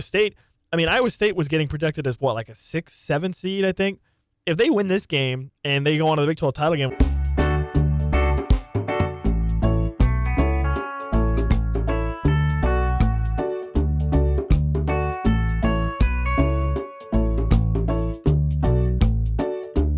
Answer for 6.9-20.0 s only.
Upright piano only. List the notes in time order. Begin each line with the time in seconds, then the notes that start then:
7.37 F#4 A4 D5
7.62 A4 D5
7.99 A4 D5
8.12 F#4 A4 D5
8.74 A4 D5
8.87 F#4 A4 D5
9.63 E4 A4 C#5
10.38 E4 A4 C#5
10.63 A4 C#5
11.00 A4 C#5
11.12 E4 A4 C#5
11.87 E4 A4 C#5
12.62 F#4 A4 D5
13.38 F#4 A4 D5
13.62 A4 D5
14.00 A4 D5
14.12 F#4 A4 D5
14.87 F#4 A4 D5
15.62 E4 A4 C#5
16.38 E4 A4 C#5
16.62 A4 C#5
17.01 A4 C#5
17.12 E4 A4 C#5
17.88 E4 A4 C#5
18.63 F#4 A4 D5
19.38 F#4 A4 D5
19.63 A4 D5